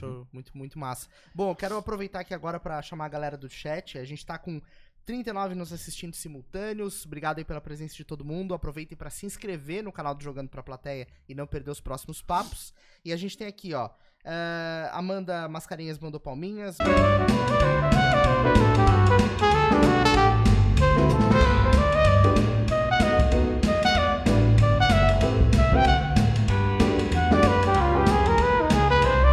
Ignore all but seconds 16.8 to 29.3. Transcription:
Already playing: upright bass F#2
16.84 saxophone section E3 G3 D4 F#4, grand piano G3 D4 E4 F#4 D5, trumpet C#5, ride
16.97 upright bass G2, kick, ride
17.02 trumpet D5
17.19 trumpet F#4
17.28 upright bass B2, trumpet B4, kick, snare, hi-hat pedal, ride
17.48 trumpet D5, ride
17.60 upright bass D3, saxophone section E3 C4 D4 F#4, kick, ride
17.64 trumpet C5
17.82 trumpet E5
17.92 upright bass C3, trumpet F#5, kick, snare, hi-hat pedal, ride
18.11 trumpet D5, ride
18.24 upright bass B2, trumpet C5, kick, ride
18.43 grand piano A3 D4 E4 F#4 C5, trumpet B4
18.55 upright bass A2, kick, snare, hi-hat pedal, ride
18.60 trumpet A4
18.75 trumpet G4, ride
18.87 upright bass G2, saxophone section G3 B3 F#4 A4, kick, ride
18.91 trumpet F#4
19.06 trumpet B4, ride
19.19 upright bass F#2, kick, snare, hi-hat pedal, ride
19.39 trumpet G#4, ride
19.50 upright bass D2, kick, ride
19.54 trumpet A4
19.70 grand piano A3 D4 F#4 G4 B4, muted upright bass stroke, snare
19.74 trumpet D4
19.82 upright bass B1, kick, snare, hi-hat pedal, ride
19.87 trumpet F#4
20.05 trumpet A4
20.13 upright bass A1, trumpet G4, kick, ride
20.45 upright bass G1, kick, snare, hi-hat pedal, ride
20.77 upright bass D2, kick, ride
20.81 trumpet C5
20.96 grand piano A3 C4 E4 F#4 B4, trumpet E4, snare
21.09 upright bass B1, hi-hat pedal
21.13 trumpet A4
21.20 upright bass A1, snare
21.30 upright bass F#1, saxophone section G3 B3 F#4 A4, trumpet C5, snare
21.40 upright bass G1, kick, crash
21.45 trumpet B4
21.65 trumpet C5
21.72 upright bass D2, kick, snare, hi-hat pedal, ride
21.78 trumpet D5
21.92 trumpet D#5, ride
22.04 upright bass G2, trumpet D5, kick, ride
22.24 grand piano A3 D4 F#4 G4 B4, ride
22.35 upright bass A2, kick, snare, hi-hat pedal, ride
22.68 upright bass B2, trumpet D#5, kick, ride
22.91 trumpet F#5
22.99 upright bass F#2, grand piano A3 B3 D#4 F#4 B4, trumpet D#5, kick, snare, hi-hat pedal, ride
23.19 kick, ride
23.31 upright bass D#2, grand piano A3 B3 D#4 F#4 B4, kick, ride
23.49 muted upright bass stroke
23.63 upright bass F#2, kick, snare, hi-hat pedal, ride
23.67 trumpet D#5
23.74 snare
23.82 trumpet F#5, muted upright bass stroke, snare, ride
23.94 upright bass E2, trumpet D5, kick, ride
24.25 upright bass A1, grand piano G3 D4 E4 F#4 B4, kick, snare, hi-hat pedal, ride
24.58 upright bass G1, kick, ride
24.62 trumpet D5
24.80 trumpet F#5
24.89 upright bass F#1, trumpet E5, kick, snare, hi-hat pedal, ride
25.09 ride
25.21 upright bass A1, grand piano A3 C4 E4 G4 B4, kick, snare, ride
25.40 kick
25.53 upright bass C2, kick, snare, hi-hat pedal, ride
25.58 trumpet E5
25.72 grand piano A3 C4 E4 F#4 B4, trumpet G5, kick
25.84 upright bass D2, trumpet F#5, kick, ride
26.15 upright bass A2, kick, snare, hi-hat pedal, ride
26.36 ride
26.48 upright bass G2, saxophone section D4 F#4 G4 B4, kick, ride
26.80 upright bass F#2, grand piano A3 D4 F#4 G4 B4, kick, snare, hi-hat pedal, ride
26.99 ride
27.11 upright bass E2, kick, ride
27.15 trumpet F#5
27.31 grand piano A3 D4 F#4 G4 D5, trumpet D5, snare
27.43 upright bass F#2, kick, snare, hi-hat pedal, ride
27.48 trumpet B4
27.63 trumpet G4, ride
27.74 upright bass C#2, saxophone section G3 C#4 F4 B4, kick, ride
27.80 trumpet F4
27.94 grand piano G#3 C#4 F4 G4 B4, trumpet G4
28.06 upright bass F2, kick, snare, hi-hat pedal, ride
28.11 trumpet G#4
28.26 trumpet A#4, ride
28.38 upright bass D#2, kick, ride
28.42 trumpet B4
28.61 trumpet D#4
28.70 upright bass C#2, trumpet G#4, kick, snare, hi-hat pedal, ride
28.90 trumpet B4
29.01 upright bass C2, saxophone section F#3 D4 E4 B4, trumpet C5, kick, ride
29.24 trumpet D5

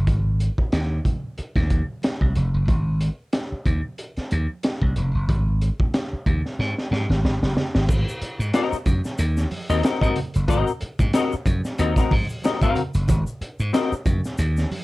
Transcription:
0.07 slap bass G#1, kick, closed hi-hat, muted conga
0.40 closed hi-hat, muted conga
0.58 kick
0.72 slap bass D#2, snare, closed hi-hat
1.05 kick, closed hi-hat, muted conga, high conga, low conga
1.38 muted slap bass stroke, closed hi-hat
1.56 slap bass D#2, kick, snare, closed hi-hat
1.70 kick, closed hi-hat, high conga
2.02 snare, closed hi-hat, muted conga
2.21 slap bass C2, kick, high conga
2.35 slap bass F1, closed hi-hat, low conga
2.54 slap bass F#1
2.68 slap bass G#1, kick, closed hi-hat
3.01 closed hi-hat
3.33 snare, closed hi-hat
3.52 muted slap bass stroke
3.66 slap bass D#2, kick, closed hi-hat, high conga, low conga
3.98 closed hi-hat
4.17 muted slap bass stroke, snare, closed hi-hat
4.31 slap bass D#2, closed hi-hat, muted conga, high conga
4.63 snare, closed hi-hat, muted conga
4.82 slap bass C2, kick, high conga
4.96 slap bass F1, closed hi-hat, muted conga, low conga
5.15 slap bass F#1
5.29 slap bass G#1, kick, closed hi-hat, muted conga
5.61 closed hi-hat, muted conga
5.80 kick
5.94 snare, closed hi-hat
6.13 muted slap bass stroke
6.26 slap bass D#2, kick, closed hi-hat, high conga, low conga
6.46 snare
6.59 slap bass G#2, snare, muted conga
6.78 snare
6.91 slap bass G#2, snare, high conga
7.10 slap bass G#1, snare
7.24 slap bass G#1, snare, muted conga
7.42 slap bass F#1, snare, high conga
7.57 snare, muted conga, low conga
7.75 slap bass G#1, snare
7.89 slap bass G#1, kick, crash, low conga, shaker
8.09 shaker
8.21 muted slap bass stroke, closed hi-hat, muted conga
8.39 slap bass G#2, shaker
8.54 clean electric guitar C4 F#4 A#4 D#5, snare, closed hi-hat, muted conga, shaker
8.72 muted slap bass stroke, shaker
8.86 slap bass F#2, kick, closed hi-hat, high conga, low conga, shaker
9.04 snare, shaker
9.18 slap bass D#2, closed hi-hat, muted conga, shaker
9.37 snare, shaker
9.51 open hi-hat, high conga
9.70 slap bass D#2, clean electric guitar C4 F#4 A#4 D#5, shaker
9.83 clean electric guitar C4 F#4 A#4 D#5, snare, closed hi-hat, shaker
10.01 slap bass G#2, clean electric guitar C4 F#4 A#4 D#5, kick, high conga, shaker
10.16 closed hi-hat, muted conga, low conga
10.34 slap bass F#1, closed hi-hat, shaker
10.48 slap bass G#1, clean electric guitar C4 F#4 A#4 D#5, kick, closed hi-hat, muted conga, low conga, shaker
10.67 shaker
10.80 muted slap bass stroke, closed hi-hat, muted conga
10.99 slap bass G#2, kick, shaker
11.13 clean electric guitar C4 F#4 A#4 D#5, snare, closed hi-hat, shaker
11.32 muted slap bass stroke, shaker
11.46 slap bass F#2, kick, closed hi-hat, muted conga, high conga, low conga, shaker
11.65 snare, shaker
11.78 slap bass D#2, clean electric guitar C4 F#4 A#4 D#5, closed hi-hat, shaker
11.96 clean electric guitar C4 F#4 A#4 D#5, kick, snare, closed hi-hat, shaker
12.11 slap bass G#2, kick, open hi-hat, muted conga, high conga
12.29 shaker
12.42 clean electric guitar C4 F#4 A#4 D#5, snare, closed hi-hat, muted conga, shaker
12.62 slap bass G#2, clean electric guitar C4 F#4 A#4 F5, kick, high conga, shaker
12.75 closed hi-hat, muted conga, low conga
12.94 slap bass F#1, closed hi-hat, shaker
13.08 slap bass G#1, kick, closed hi-hat, muted conga, low conga, shaker
13.27 shaker
13.41 muted slap bass stroke, closed hi-hat
13.59 slap bass G#2, shaker
13.73 clean electric guitar C4 F#4 A#4 D#5, snare, closed hi-hat, shaker
13.92 muted slap bass stroke, shaker
14.06 slap bass F#2, kick, closed hi-hat, high conga, low conga, shaker
14.24 snare, shaker
14.38 slap bass D#2, closed hi-hat, muted conga, shaker
14.57 snare, shaker
14.71 open hi-hat, muted conga, high conga

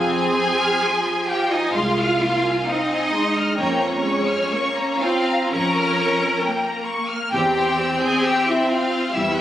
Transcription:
Already playing: double bass section F2, viola section C4, cello section G#4, violin section G#5
0.10 violin section G#5
0.33 violin section C6
0.58 violin section F6
0.81 viola section F3, violin section C6
1.05 violin section G#5
1.27 cello section G4, violin section F5 G5
1.51 cello section D#4, violin section D#5 G#5
1.73 double bass section C2, viola section G#3, cello section F4, violin section F5 C6
1.98 violin section F6
2.21 viola section A#3, violin section C6
2.44 violin section G#5
2.66 viola section C4, cello section D#4, violin section D#5 F5
2.90 violin section G#5
3.12 viola section G#3, violin section C6
3.35 violin section F6
3.57 double bass section F2, viola section A#3, cello section C#4, violin section C#5 G5 A#5
3.81 violin section A#5
4.04 viola section G#3, violin section C#6
4.26 violin section F6
4.51 viola section A#3, violin section C#6
4.75 violin section A#5
5.01 viola section C4, cello section F4, violin section F5 G5
5.27 violin section A#5
5.51 double bass section F2, viola section C#4, cello section A#4, violin section A#5 C#6
5.76 violin section F6
5.99 violin section C#6
6.21 violin section A#5
6.43 viola section A#3, violin section G5
6.64 violin section A#5
6.84 violin section C#6
7.08 violin section F6
7.31 double bass section E2, viola section C4, cello section G4, violin section G5
7.55 violin section C6
7.78 violin section E6
8.01 cello section G#4, violin section G#5 G6
8.24 cello section G4, violin section G5 E6
8.47 cello section E4, violin section E5 C6
8.69 cello section F4, violin section F5 G5
8.91 violin section C6
9.12 double bass section E2, viola section G3, cello section E4, violin section E5 E6
9.35 violin section G6

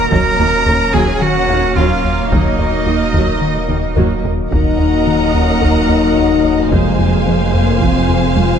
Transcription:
Already playing: ambient pad F#3 A#3 A#4 D#5, cello A#4, violin section A#5
0.11 sub bass D#1, analog synth bass D#2, double bass section D#2, cello section D#2, synth pluck F#3, viola section F#3 C#4, ambient pad F#3 A#3 A#4 C#5, cello A#4, violin section A#5, taiko
0.39 analog synth bass D#2, double bass section D#2, cello section D#2, viola section C#3, synth pluck F#4
0.66 analog synth bass D#2, double bass section D#2, cello section D#2, viola section C#3, synth pluck A#3
0.94 analog synth bass D#2, double bass section D#2, cello section D#2, viola section F#3, synth pluck F#3, cello G#4, violin section G#5, taiko
1.22 analog synth bass D#3, cello F#4, violin section F#5
1.49 analog synth bass D#2, double bass section D#2, cello section D#2, viola section C#3, synth pluck F#4
1.76 double bass section D#2, analog synth bass D#2, cello section D#2, synth pluck F#3, viola section F#3, cello F4, violin section F5
2.04 analog synth bass D#2
2.31 cello section D#2, double bass section D#2, analog synth bass D#2, synth pluck D#3, viola section F#3 A#3, cello D#4, ambient pad D#5, violin section D#5, taiko
2.59 cello section D#2, analog synth bass D#2, double bass section D#2, viola section D#3, synth pluck D#4
2.86 cello section D#2, analog synth bass D#2, double bass section D#2, viola section D#3, synth pluck F#3
3.14 analog synth bass D#2, double bass section D#2, cello section D#2, synth pluck D#3, viola section F#3, taiko
3.42 analog synth bass D#3
3.69 analog synth bass D#2, cello section D#2, double bass section D#2, viola section D#3, synth pluck D#4, taiko mid
3.96 analog synth bass D#2, cello section D#2, double bass section D#2, synth pluck D#3, viola section F#3, taiko low-mid
4.25 analog synth bass D#2, taiko low
4.51 sub bass D#1, double bass section D#2, analog synth bass D#2, cello section D#2, synth pluck D#3, ambient pad F#3 A#3 A#4 D#5, french horn section D#4, viola section A#4 D#5, violin section F#5 A#5, taiko
4.79 analog synth bass D#2, synth pluck D#4
5.06 analog synth bass D#3, synth pluck A#3
5.34 analog synth bass D#2, french horn section C#4
5.62 analog synth bass D#2, synth pluck D#3, french horn section D#4, taiko
5.89 analog synth bass D#2, synth pluck D#4
6.17 analog synth bass D#2, synth pluck F#3
6.44 analog synth bass D#2, synth pluck D#4
6.72 double bass section F1, sub bass F1, analog synth bass F2, cello section F2, synth pluck F3, ambient pad F3 C4 G#4 C5, french horn section G#3, viola section C5, violin section F5 G#5, taiko
6.99 analog synth bass F2, synth pluck F4
7.26 analog synth bass F3, synth pluck C4
7.54 analog synth bass F2, french horn section A#3
7.81 analog synth bass F2, synth pluck F3, french horn section C4, taiko
8.09 analog synth bass F2, synth pluck F4
8.36 analog synth bass F2, synth pluck G#3, french horn section F4

